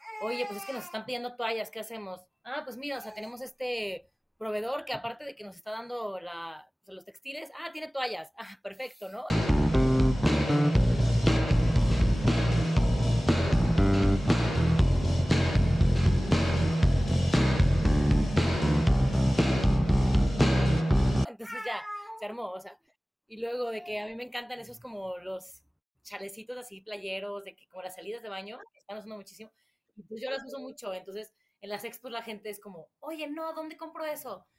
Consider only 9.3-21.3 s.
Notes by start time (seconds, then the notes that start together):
9.49 D2, kick, open hi-hat
9.74 C3, kick, open hi-hat
10.00 kick, open hi-hat
10.23 D2, snare, open hi-hat
10.49 D3, open hi-hat
10.75 A#1, kick, open hi-hat
10.99 A#1, open hi-hat
11.23 A#1, snare, open hi-hat
11.51 A#1, kick, open hi-hat
11.75 A#1, kick, open hi-hat
11.90 snare
12.01 kick, open hi-hat
12.24 A#1, snare, open hi-hat
12.52 open hi-hat
12.77 A#1, kick, open hi-hat
12.99 A#1, open hi-hat
13.27 F1, snare, open hi-hat
13.52 A#1, kick, open hi-hat
13.78 G2, kick, open hi-hat
13.92 snare
14.03 kick, open hi-hat
14.28 A#1, snare, open hi-hat
14.55 E1, open hi-hat
14.79 F1, kick, open hi-hat
15.04 F1, open hi-hat
15.29 F1, snare, open hi-hat
15.55 F1, kick, open hi-hat
15.81 F1, kick, open hi-hat
15.95 snare
16.06 kick, open hi-hat
16.31 F1, snare, open hi-hat
16.57 open hi-hat
16.83 F1, kick, open hi-hat
17.08 F1, open hi-hat
17.33 C2, snare, open hi-hat
17.59 F1, kick, open hi-hat
17.85 D2, kick, open hi-hat
18.11 kick, open hi-hat
18.36 F1, snare, open hi-hat
18.62 D2, open hi-hat
18.87 C2, kick, open hi-hat
19.13 C2, open hi-hat
19.38 C2, snare, open hi-hat
19.64 C2, kick, open hi-hat
19.89 C2, kick, open hi-hat
20.15 kick, open hi-hat
20.39 C2, snare, open hi-hat
20.66 open hi-hat
20.90 C2, kick, open hi-hat
21.15 C2, open hi-hat